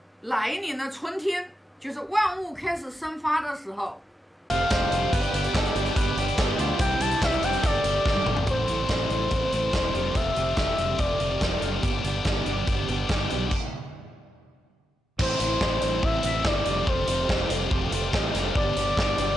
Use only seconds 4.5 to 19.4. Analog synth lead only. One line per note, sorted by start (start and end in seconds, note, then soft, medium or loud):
4.50 5.11 F5 loud
6.81 7.01 G5 loud
7.01 7.21 A5 loud
7.23 7.43 E5 medium
7.44 7.64 G5 medium
7.65 8.46 D5 loud
8.50 10.17 C5 medium
10.15 10.56 E5 loud
10.56 11.01 E5 loud
10.99 11.62 D5 medium
15.22 16.06 C5 loud
16.04 16.25 E5 loud
16.25 16.48 E5 medium
16.47 16.90 D5 medium
16.88 17.51 C5 medium
18.56 19.37 D5 loud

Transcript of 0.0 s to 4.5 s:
来年的春天，就是万物开始生发的时候。